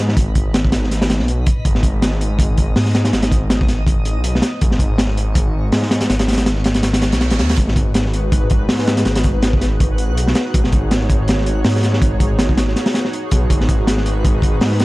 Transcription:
Already playing: G#2 D#4 B4
0.09 snare
0.17 G#1, kick, closed hi-hat
0.35 kick, closed hi-hat
0.54 snare, closed hi-hat
0.65 kick
0.72 snare, closed hi-hat
0.84 snare
0.91 G#1, snare, closed hi-hat
1.02 snare, open hi-hat
1.10 snare, closed hi-hat
1.19 B1, snare
1.28 closed hi-hat
1.46 kick, closed hi-hat
1.65 G#1 D#5, kick, closed hi-hat
1.75 snare
1.83 kick, closed hi-hat
2.02 snare, closed hi-hat
2.12 snare
2.21 closed hi-hat
2.39 kick, closed hi-hat
2.58 kick, closed hi-hat
2.76 G#2, snare, open hi-hat
2.86 snare
2.95 snare, closed hi-hat
3.05 snare, closed hi-hat
3.13 G#1, snare, closed hi-hat
3.22 snare, closed hi-hat
3.32 kick, closed hi-hat
3.50 snare, closed hi-hat
3.61 kick
3.68 snare, closed hi-hat
3.86 G#1, kick, closed hi-hat
4.05 closed hi-hat
4.16 B1
4.24 closed hi-hat
4.35 snare
4.42 snare, closed hi-hat
4.61 G#1 C#5, kick, closed hi-hat
4.71 snare
4.79 kick, closed hi-hat
4.98 snare, closed hi-hat
5.08 snare
5.17 closed hi-hat
5.35 kick, closed hi-hat
5.72 G#2, snare, open hi-hat
5.83 snare
5.91 snare, closed hi-hat
6.01 snare, closed hi-hat
6.09 G#1, snare, closed hi-hat
6.19 snare, closed hi-hat
6.28 snare, closed hi-hat
6.33 snare, closed hi-hat
6.38 snare, closed hi-hat
6.46 snare, closed hi-hat
6.56 snare
6.64 snare, closed hi-hat
6.74 snare, closed hi-hat
6.83 G#1, snare, closed hi-hat, reverse cymbal
6.93 snare, closed hi-hat
7.02 snare, closed hi-hat
7.12 B1, snare, closed hi-hat
7.21 snare, closed hi-hat
7.30 G#1, snare, closed hi-hat
7.39 D#2, snare, closed hi-hat
7.50 snare, closed hi-hat
7.57 G#1 D#4 F#4 G#4 B4 F#5, kick, closed hi-hat
7.68 snare
7.76 kick, closed hi-hat
7.94 snare, closed hi-hat
8.06 snare
8.14 closed hi-hat
8.32 kick, closed hi-hat
8.50 kick, closed hi-hat
8.69 G#2, snare, open hi-hat
8.79 snare
8.87 snare, closed hi-hat
8.97 snare, closed hi-hat
9.05 G#1, snare, closed hi-hat
9.15 snare, closed hi-hat
9.24 kick, closed hi-hat
9.42 snare, closed hi-hat
9.53 kick
9.61 snare, closed hi-hat
9.80 G#1, kick, closed hi-hat
9.98 closed hi-hat
10.09 B1
10.17 closed hi-hat
10.27 snare
10.35 snare, closed hi-hat
10.54 G#1 C#5, kick, closed hi-hat
10.64 snare
10.72 kick, closed hi-hat
10.91 snare, closed hi-hat
11.01 snare
11.10 kick, closed hi-hat
11.28 snare, closed hi-hat
11.38 snare
11.46 closed hi-hat
11.64 G#2, snare, open hi-hat
11.76 snare
11.83 snare, closed hi-hat
11.93 snare
12.02 G#1, kick, closed hi-hat
12.20 kick, closed hi-hat
12.39 snare, closed hi-hat
12.49 kick
12.57 snare, closed hi-hat
12.68 snare
12.76 snare, closed hi-hat
12.86 snare, open hi-hat
12.94 snare, closed hi-hat
13.05 snare
13.13 closed hi-hat
13.31 B1, kick, closed hi-hat
13.50 G#1 B4 B5, kick, closed hi-hat
13.61 snare
13.69 kick, closed hi-hat
13.87 snare, closed hi-hat
13.97 snare
14.06 closed hi-hat
14.25 kick, closed hi-hat
14.42 kick, closed hi-hat
14.61 G#2, snare, open hi-hat
14.72 snare
14.80 snare, closed hi-hat

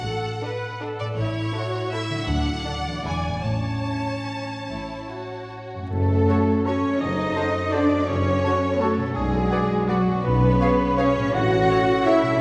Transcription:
Already playing: A2 A3 D4 A4 F#5
0.04 A1 A2 A4
0.42 D4 A4 B4
0.80 D4 A4
0.99 A2 D5
1.04 A3
1.09 E4
1.13 A1 A2 E4 A4 C#5
1.52 E4 F#4 A4
1.91 E4 A4 E5
2.09 D3
2.14 F#3
2.18 D4
2.22 A4
2.27 D2 D4 F#5
2.65 D4 A4 D5
2.86 E3
2.91 B3
2.95 D4
3.00 E4
3.04 E1 E2 D4 E4 G#5
3.26 A2
3.30 A3
3.35 C#4
3.39 E4 A5
3.44 A1 A2 C#5
3.85 C#4
4.68 A1 A2 E4
5.10 F#4
5.74 F#2
5.78 A3
5.83 C#4
5.87 A3 F#4 A4
5.92 F#1 F#2 A4 C#5
6.28 F#4 A4 C#5 A5
6.66 C#4 F#4 A4 C#5 A5
6.84 F#2
6.88 A3
6.92 C4
6.97 D#4 F#4 D#5
7.01 F#1 F#2 C5 D#5
7.35 F#4 A4 C5 A5
7.72 D4 F#4 A4 C5 D5 A5
7.89 F#2
7.94 A3
7.98 C#4
8.03 C#4 F#4 C#5
8.07 F#1 F#2 A4 C#5
8.44 F#4 A4 C#5 A5
8.74 B3
8.80 A3 F#4 A4 C#5 A5
8.97 B2
9.02 B3
9.06 D4
9.11 F#4 G#4
9.15 B1 G#3 F#4 G#4 D5
9.50 F#4 B4 D5 F#5
9.87 F#3 F#4 B4 D5 F#5
10.07 B2
10.11 G#3
10.16 C#4
10.20 F4 B4
10.25 B1 B3 G#4 B4 C#5
10.61 G#4 C#5 F5
10.97 C#4 G#4 C#5 F5
11.16 A2
11.20 A3
11.25 C#4
11.29 F#4
11.34 A1 F#4 A4 F#5
11.69 A4 C#5 F#5
12.04 E4 A4 C#5 E5 F#5
12.22 B2
12.27 G3
12.31 D4
12.35 G4

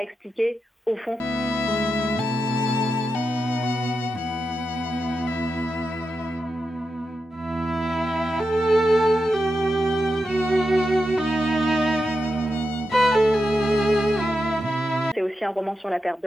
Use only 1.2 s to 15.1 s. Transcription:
Already playing: D2 B3 E4 E5
1.68 G#3
2.17 C3 A3 E4 A5
3.14 B2 B3 D#4 F#5
3.63 F#4
4.15 E2 B3 E4 F#5
5.27 E5
7.35 E2 E4 E5
7.87 G5
8.39 E2 A4 A5
8.87 G5
9.33 E2 G4 G5
9.81 G5
10.26 D#2 F#4 F#5
10.75 F#5
11.17 D#2 D#4 D#5
11.63 F#5
12.05 D#2
12.51 F#5
12.91 D2 B4 E5 B5
13.11 A4 A5
13.34 G#4 G#5
14.20 E4 E5
14.63 C3 E4 E5

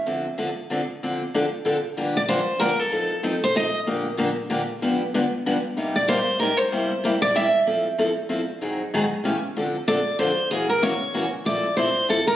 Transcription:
0.06 D3 F3 C4 D4 A4
0.38 D3 F3 C4 D4 A4
0.70 D3 F3 C4 D4 A4
1.03 D3 F3 C4 D4 A4
1.34 D3 F3 C4 D4 A4
1.65 D3 F3 C4 D4 A4
1.97 G2 D3 F3 A#3 D4 G4
2.17 D5
2.29 G2 D3 F3 A#3 D4 G4 C5
2.60 G2 D3 F3 A#3 D4 G4 A#4
2.79 A4
2.92 F3 C4 D#4 A4
3.23 F3 C4 D#4 A4
3.44 C5
3.55 F3 C4 D#4 A4 D#5
3.86 A#2 D3 F3 A#3 D4 G4
4.17 A#2 D3 F3 A#3 D4 G4
4.50 A#2 D3 F3 A#3 D4 G4
4.82 G2 D3 F3 B3 D4 G4
5.14 G2 D3 F3 B3 D4 G4
5.46 G2 D3 F3 B3 D4 G4
5.77 C3 G3 A#3 D#4 G4
5.96 D5
6.08 C3 G3 A#3 D#4 G4 C5
6.39 C3 G3 A#3 D#4 G4 A#4
6.57 C5
6.72 C3 G3 A#3 E4 G4
7.04 C3 G3 A#3 E4 G4
7.22 D5
7.35 C3 G3 A#3 E4 G4 E5
7.66 F3 C4 E4 A4
7.98 F3 C4 E4 A4
8.29 F3 C4 E4 A4
8.61 G#2 D#3 F#3 C4 D#4 G#4
8.94 G#2 D#3 F#3 C4 D#4 G#4
9.24 A2 C#3 E3 A3 C#4 G4
9.57 D3 F3 C4 D4 A4
9.88 D3 F3 C4 D4 A4 D5
10.19 D3 F3 C4 D4 A4 C5
10.51 F#2 C#3 E3 A#3 C#4 F#4 G#4
10.69 A#4
10.82 F#2 C#3 E3 A#3 C#4 F#4 C#5
11.14 F#2 C#3 E3 A#3 C#4 F#4
11.45 F3 C4 E4 A4 D5
11.77 F3 C4 E4 A4 C5
12.08 F3 C4 E4 A4
12.27 A#4

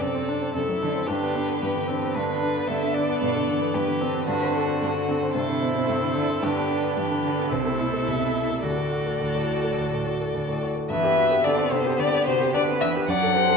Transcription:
Already playing: D5
0.01 F#2 C3 C4 A4
0.15 C4
0.29 D4
0.42 C4
0.54 F#2 C3 E4 A4
0.69 F#3
0.81 D3 D4
0.95 C4
1.06 G2 D3 D4 G4 B4
1.23 B3
1.35 B3 D4
1.49 B3
1.60 G2 E3 B3 G4
1.76 D3
1.87 C4 D4
2.03 B3
2.13 G2 D3 D4 B4
2.29 B3
2.43 D4
2.57 B3
2.67 G2 D3 B3 A4 E5
2.83 D3
2.94 D4 D5
3.09 B3
3.21 G2 B2 D5
3.36 D3
3.48 E3 D4
3.62 B3
3.74 G2 B3 G4 B4
3.87 D3
4.01 C4 D4
4.14 B3
4.27 G2 D3 D4 F#4 B4
4.42 C4
4.55 D4 A4
4.68 C4
4.81 G2 D4 A4
4.95 D3
5.08 C4 D4
5.23 C4
5.34 G2 C3 E4 A4 C5
5.49 D3
5.61 B2 D4
5.75 C4
5.88 G2 C3 A4
6.02 D3
6.15 D3 D4
6.29 C4
6.42 G2 D3 D4 G4 B4
6.57 B3
6.71 D4
6.84 B3
6.96 G2 E3 G4 B4
7.10 D3
7.25 D3 D4
7.39 B3
7.52 C2 C3 E4 A4 C5
7.66 A3
7.80 B2 E4
7.93 A3
8.08 C2 E5
8.21 C3
8.35 E4
8.49 A3
8.63 D2 A2 F#4 A4 D5
8.77 A3
8.92 F#4
9.06 A3
9.21 D2
9.35 A2
9.49 F#4
9.64 A3
9.78 D2
9.93 A2
10.07 F#4
10.21 A3
10.35 D2
10.49 A2
10.63 F#4
10.76 A3
10.90 G2 E3 B3 B4 E5
11.04 G4
11.18 F#4
11.31 G4
11.44 D3 D4 A4 D5
11.58 C4
11.71 C3 D4 C5
11.86 G4
11.99 D3 G4 D5
12.12 G4
12.26 C3 F#4 C5
12.41 G4
12.54 D3 D4 B4 D5
12.68 C4
12.81 E3 D4 E5
12.96 G4
13.08 F#2 F#3 D4 D5 F#5
13.22 A4
13.35 G4 C5
13.49 A4

